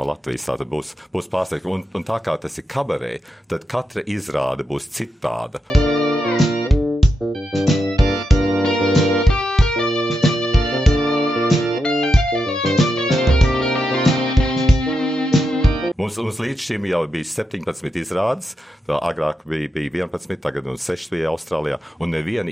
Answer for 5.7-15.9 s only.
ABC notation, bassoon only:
X:1
M:4/4
L:1/16
Q:"Swing 16ths" 1/4=94
K:Gm
V:1 name="Bassoon" clef=bass
D,3 B,,3 D,2 z B,, G,, G,,3 G,, z | G,,3 G,,3 z3 B,,3 B,,3 C, | D,3 B,,3 D,2 z B,, G,, G,, B,,2 C,2 | C,3 C,3 C,3 E,3 E,3 F, |]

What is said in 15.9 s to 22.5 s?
Mums, mums līdz šim jau bija 17 izrādes, tā agrāk bija, bija 11, tagad mums 6 bija Austrālijā, un neviena